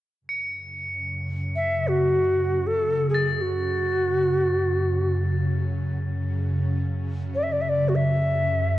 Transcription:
0.21 ambient pad F#2 C#3
0.29 crotales C#7
1.56 native american-style wooden flute E5
1.88 native american-style wooden flute F#4
2.67 native american-style wooden flute A4
3.09 native american-style wooden flute G#4
3.14 crotales A6
3.33 native american-style wooden flute G#4
3.41 native american-style wooden flute F#4
7.35 native american-style wooden flute D5
7.43 native american-style wooden flute E5
7.52 native american-style wooden flute D5
7.61 native american-style wooden flute E5
7.69 native american-style wooden flute D5
7.88 native american-style wooden flute F#4
7.95 native american-style wooden flute E5

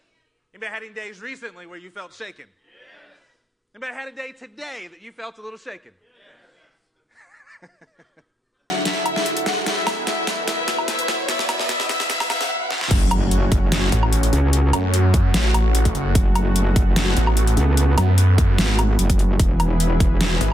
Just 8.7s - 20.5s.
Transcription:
Already playing: analog synth pad D2 D3 F#3 E4, ambient pad D4 A4 E5 F#5, violin section F#4 F#5, riser
8.85 violin section E4 E5, snare, closed hi-hat
9.06 closed hi-hat, low woodblock
9.16 snare
9.26 closed hi-hat
9.37 closed hi-hat
9.46 violin section F#4 F#5, snare, closed hi-hat
9.66 analog synth pad E2 B2 E4, violin section E4 E5, ambient pad B4, snare, closed hi-hat
9.87 snare, closed hi-hat, low woodblock
10.07 violin section E4 E5, snare, closed hi-hat
10.27 snare, closed hi-hat
10.47 violin section E4 E5, snare, closed hi-hat
10.68 snare, closed hi-hat
10.78 low woodblock
10.88 violin section E4 E5, snare, closed hi-hat
10.99 closed hi-hat
11.08 snare, closed hi-hat
11.29 violin section E4 E5, snare, closed hi-hat
11.39 snare
11.49 violin section E4 E5, snare, closed hi-hat, low woodblock
11.60 snare
11.69 violin section E4 E5, snare, closed hi-hat
11.80 snare
11.89 violin section E4 E5, snare, closed hi-hat
12.00 snare
12.10 violin section E4 E5, snare, closed hi-hat
12.20 snare, low woodblock
12.30 violin section E4 E5, snare, closed hi-hat, low woodblock
12.41 snare, closed hi-hat
12.71 snare
12.81 snare
12.91 wobble bass F#1, analog synth pad A3 C#4 F#4, kick, closed hi-hat, crash, impact
13.11 closed hi-hat, low woodblock
13.31 closed hi-hat
13.52 wobble bass F#1, kick, closed hi-hat
13.72 snare, closed hi-hat
13.92 detuned saw bass A1, closed hi-hat
14.03 low woodblock
14.13 closed hi-hat
14.23 closed hi-hat
14.33 wobble bass C#2, closed hi-hat
14.53 closed hi-hat
14.73 detuned saw bass F#2, closed hi-hat, low woodblock
14.94 closed hi-hat
15.14 kick, closed hi-hat
15.34 detuned saw bass A1, snare, closed hi-hat
15.54 detuned saw bass A1, closed hi-hat, low woodblock
15.75 closed hi-hat
15.85 kick, closed hi-hat
15.95 detuned saw bass F#1, closed hi-hat
16.15 wobble bass F#1, analog synth pad B3, kick, closed hi-hat
16.36 closed hi-hat, low woodblock
16.56 closed hi-hat
16.76 wobble bass F#1, kick, closed hi-hat
16.96 snare, closed hi-hat
17.17 detuned saw bass A1, closed hi-hat
17.27 low woodblock
17.37 closed hi-hat
17.47 closed hi-hat
17.57 wobble bass C#2, closed hi-hat
17.77 closed hi-hat
17.98 detuned saw bass F#2, closed hi-hat, low woodblock
18.18 closed hi-hat
18.38 kick, closed hi-hat
18.58 wobble bass G#1, snare, closed hi-hat
18.79 closed hi-hat, low woodblock
18.99 wobble bass F#1, closed hi-hat
19.10 kick, closed hi-hat
19.19 closed hi-hat
19.39 wobble bass E1, analog synth pad E3 E4 G#4 B4, kick, closed hi-hat
19.60 closed hi-hat, low woodblock
19.80 closed hi-hat
20.00 wobble bass E1, kick, closed hi-hat
20.21 snare, closed hi-hat
20.41 detuned saw bass G#1, closed hi-hat

